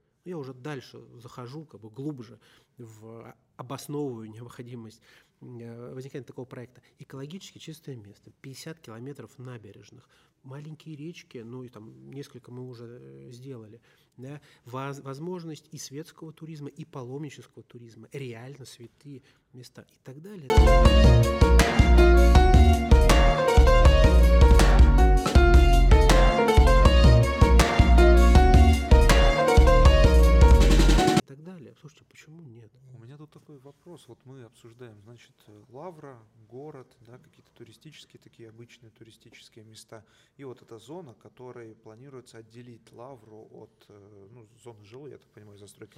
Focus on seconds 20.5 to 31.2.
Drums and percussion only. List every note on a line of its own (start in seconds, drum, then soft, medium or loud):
20.54 kick loud
20.54 closed hi-hat medium
20.60 closed hi-hat soft
20.67 closed hi-hat medium
20.85 kick loud
20.85 closed hi-hat medium
21.04 kick loud
21.04 closed hi-hat medium
21.23 closed hi-hat medium
21.41 kick loud
21.41 closed hi-hat medium
21.60 snare loud
21.60 clap loud
21.79 kick loud
21.98 closed hi-hat medium
22.17 open hi-hat medium
22.35 kick loud
22.35 closed hi-hat medium
22.54 kick loud
22.54 closed hi-hat medium
22.59 closed hi-hat medium
22.63 closed hi-hat soft
22.68 closed hi-hat soft
22.73 closed hi-hat medium
22.91 kick loud
22.91 closed hi-hat soft
23.01 closed hi-hat medium
23.10 snare loud
23.10 clap loud
23.48 closed hi-hat medium
23.54 kick loud
23.54 closed hi-hat medium
23.60 closed hi-hat soft
23.67 closed hi-hat medium
23.85 kick loud
23.85 closed hi-hat medium
24.04 kick loud
24.04 closed hi-hat medium
24.09 closed hi-hat medium
24.13 closed hi-hat medium
24.18 closed hi-hat medium
24.23 closed hi-hat medium
24.41 kick loud
24.41 closed hi-hat soft
24.48 kick loud
24.48 closed hi-hat medium
24.54 closed hi-hat medium
24.60 snare loud
24.60 clap loud
24.79 kick loud
24.98 closed hi-hat medium
25.17 open hi-hat medium
25.26 cross-stick loud
25.35 kick loud
25.35 closed hi-hat medium
25.54 kick loud
25.54 closed hi-hat medium
25.59 closed hi-hat medium
25.63 closed hi-hat soft
25.68 closed hi-hat soft
25.73 closed hi-hat medium
25.91 kick loud
25.91 closed hi-hat soft
26.01 closed hi-hat medium
26.10 snare loud
26.10 clap loud
26.48 closed hi-hat medium
26.54 kick loud
26.54 closed hi-hat medium
26.60 closed hi-hat soft
26.67 closed hi-hat medium
26.85 kick loud
26.85 closed hi-hat medium
27.04 kick loud
27.04 closed hi-hat medium
27.23 closed hi-hat medium
27.41 kick loud
27.41 closed hi-hat medium
27.60 snare loud
27.60 clap loud
27.79 kick loud
27.98 closed hi-hat medium
28.17 open hi-hat medium
28.35 kick loud
28.35 closed hi-hat medium
28.54 kick loud
28.54 closed hi-hat medium
28.59 closed hi-hat medium
28.63 closed hi-hat soft
28.68 closed hi-hat soft
28.73 closed hi-hat medium
28.91 kick loud
28.91 closed hi-hat soft
29.01 closed hi-hat medium
29.10 snare loud
29.10 clap loud
29.48 closed hi-hat medium
29.54 kick loud
29.54 closed hi-hat medium
29.60 closed hi-hat soft
29.67 closed hi-hat medium
29.85 kick loud
29.85 closed hi-hat medium
30.04 kick loud
30.04 closed hi-hat medium
30.09 closed hi-hat medium
30.13 closed hi-hat medium
30.18 closed hi-hat medium
30.23 closed hi-hat medium
30.41 kick loud
30.41 closed hi-hat soft
30.48 kick loud
30.48 closed hi-hat medium
30.54 closed hi-hat medium
30.60 snare medium
30.70 snare medium
30.79 snare medium
30.88 snare medium
30.98 snare medium
31.07 snare medium
31.16 snare loud